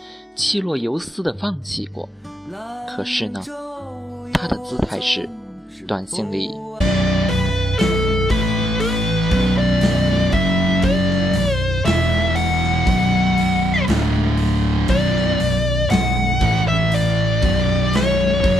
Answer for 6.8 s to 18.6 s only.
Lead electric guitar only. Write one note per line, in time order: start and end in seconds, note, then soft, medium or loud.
6.80 7.32 D5 medium
7.29 7.77 B4 medium
7.79 8.27 A4 medium
8.31 8.78 B4 medium
8.81 9.53 B4 medium
9.58 10.33 D5 loud
10.33 10.81 E5 medium
10.84 11.52 D5 loud
11.52 11.82 C5 loud
11.85 12.38 E5 medium
12.35 13.84 F#5 loud
14.90 15.87 D5 loud
15.91 16.63 F#5 loud
16.68 16.94 E5 medium
16.94 17.96 D5 loud
17.97 18.60 C#5 loud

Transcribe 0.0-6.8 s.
气若游丝的放弃过，可是呢，他的姿态是，短信里